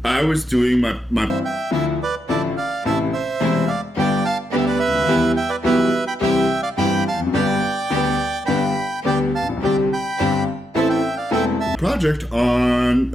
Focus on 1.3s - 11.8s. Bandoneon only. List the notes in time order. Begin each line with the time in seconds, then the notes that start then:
1.45 E5 G5
1.72 A4 E5
2.03 B4 D5
2.29 A4 D5
2.57 D5 F5
2.86 E5 A5
3.13 C5 E5
3.67 D5 F5
3.99 D5 G5
4.25 F5 A5
4.53 B4 D5
4.57 E5
4.66 B4 D5
4.79 B4 E5
5.37 E5 G5
5.49 B4 D5
5.66 B4 E5
6.07 G5 B5
6.23 E5 G5
6.63 D5 F5
6.77 G5 B5
7.08 F5 A5
7.34 D5 G5
8.46 G5 B5
9.06 D5 G5
9.35 F5 A5
9.64 D5 G5
9.93 G5 B5
10.76 E5 A5
10.90 E5 G5
11.17 D5 F5
11.33 E5 G5
11.60 E5 A5